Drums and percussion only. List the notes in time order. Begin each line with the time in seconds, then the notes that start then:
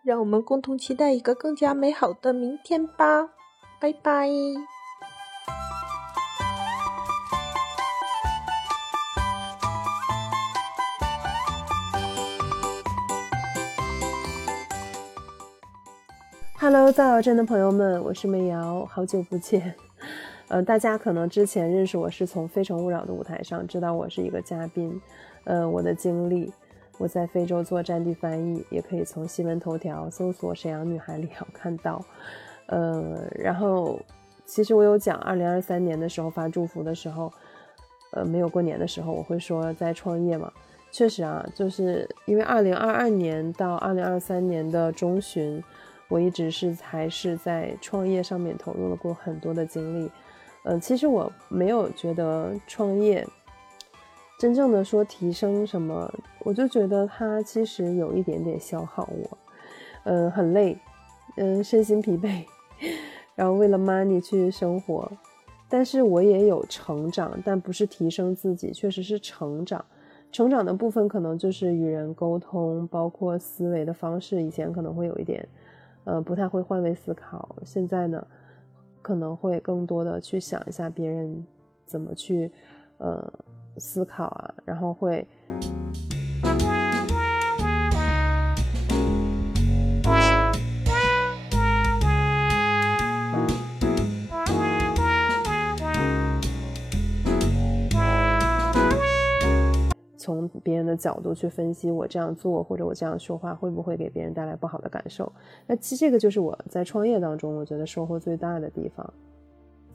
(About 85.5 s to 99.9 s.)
85.62 closed hi-hat
85.94 open hi-hat
86.11 ride
86.43 snare
86.59 hi-hat pedal, ride
86.92 snare, ride
87.09 ride
87.41 ride
87.58 hi-hat pedal
87.91 kick, crash
88.57 hi-hat pedal, ride
88.74 snare
88.90 snare, ride
89.39 kick
89.56 hi-hat pedal, ride
90.04 ride
90.53 hi-hat pedal, ride
90.86 kick, crash
91.51 hi-hat pedal, ride
91.84 kick, ride
92.01 ride
92.50 hi-hat pedal, ride
92.82 ride
92.99 ride
93.48 snare, hi-hat pedal, ride
93.81 kick, ride
93.97 ride
94.46 snare, hi-hat pedal, ride
94.80 kick, ride
94.96 ride
95.29 snare
95.45 hi-hat pedal, ride
95.78 ride
95.94 ride
96.42 hi-hat pedal, ride
96.75 ride
96.92 ride
97.25 snare
97.41 hi-hat pedal, ride
97.91 ride
98.40 hi-hat pedal, ride
98.58 snare
98.73 snare, ride
98.90 ride
99.41 hi-hat pedal, ride
99.74 ride